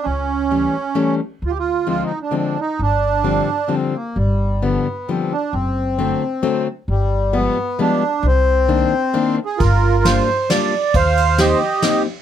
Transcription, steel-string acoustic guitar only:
X:1
M:3/4
L:1/8
Q:1/4=132
K:Cm
V:1 name="Steel-string acoustic guitar" clef=bass
z2 [=E,G,=A,^C] z [E,G,A,C] z | z2 [D,F,A,C] z [D,F,A,C] z | z2 [D,F,G,C] z [D,F,G,C] z | z2 [D,F,G,=B,] z [D,F,G,B,] z |
z2 [D,^F,=A,C] z [D,F,A,C] z | z2 [F,G,A,=B,] z [F,G,A,B,] z | z2 [E,B,CD] z [E,B,CD] z | [K:Gm] z2 [G,B,DF] z [G,B,DF] z |
z2 [B,CEG] z [B,CEG] z |]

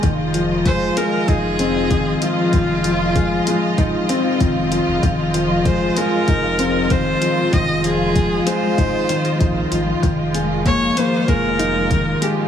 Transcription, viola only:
X:1
M:4/4
L:1/8
Q:1/4=96
K:Fm
V:1 name="Viola"
z2 c B A3 F- | F4- F z3 | z2 c B3 c2 | e A2 c4 z |
z2 d c B3 G |]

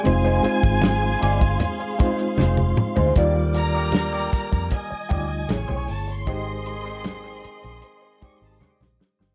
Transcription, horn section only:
X:1
M:4/4
L:1/8
Q:1/4=77
K:Eb
V:1 name="Horn section"
z8 | [D,G,B,]4- [D,G,B,] z [=E,^C^G] z | [E,CA]6- [E,CA] z |]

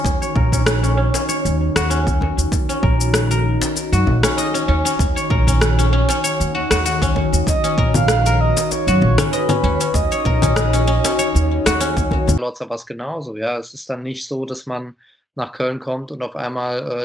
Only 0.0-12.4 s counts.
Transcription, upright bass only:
X:1
M:4/4
L:1/16
Q:"Swing 16ths" 1/4=97
K:Ebm
V:1 name="Upright bass" clef=bass
E,, z B,,,4- B,,, z2 E,, z E,,4 E,, | E,, z B,,,4- B,,, z2 G,, B,,, z3 E,, z | E,, z B,,,4- B,,, z2 E,, z E,,4 E,, | E,, z B,,,4- B,,, z2 G,, B,,, z3 E,, z |
E,, z B,,,4- B,,, z2 E,, z E,,4 E,, |]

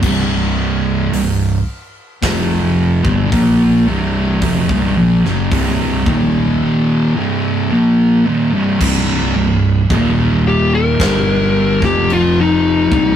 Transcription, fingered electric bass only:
X:1
M:4/4
L:1/16
Q:1/4=55
K:Cm
V:1 name="Fingered electric bass" clef=bass
C,,,4 C,,,2 z2 F,,,3 G,,, B,,,2 C,,,2 | F,,, C,,, B,,, ^F,,, C,,,2 E,,,2 z8 | C,,,2 C,,,2 E,,,4 G,,,3 F,,,4 C,,, |]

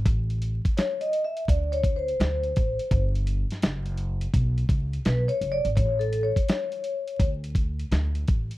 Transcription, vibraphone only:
X:1
M:4/4
L:1/8
Q:"Swing 16ths" 1/4=84
K:A
V:1 name="Vibraphone"
z2 (3c ^d e (3=d c =c- c2 | z6 (3B c d | (3c A c- c2 z4 |]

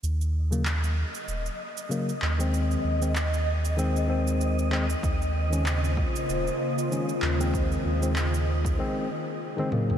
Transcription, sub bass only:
X:1
M:4/4
L:1/8
Q:"Swing 16ths" 1/4=96
K:Abmix
V:1 name="Sub bass" clef=bass
E,,3 z E,,, z2 E,,- | E,, E,,6- E,, | E,,3 z E,,, z2 E,,- | E,, E,,3 z4 |]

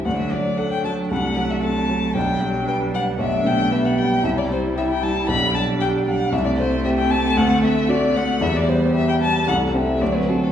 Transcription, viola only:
X:1
M:4/4
L:1/8
Q:1/4=114
K:G
V:1 name="Viola"
D2 D4 C2 | D4 D2 B,2 | E4 D4 | C8 |
B,4 A,2 C2 |]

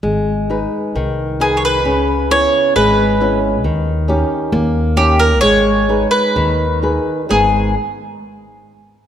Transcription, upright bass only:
X:1
M:2/4
L:1/8
Q:1/4=66
K:G#m
V:1 name="Upright bass" clef=bass
G,,,2 ^B,,,2 | C,,2 G,,,2 | D,,2 D,,2 | G,,,2 D,,2 |
G,,, z3 |]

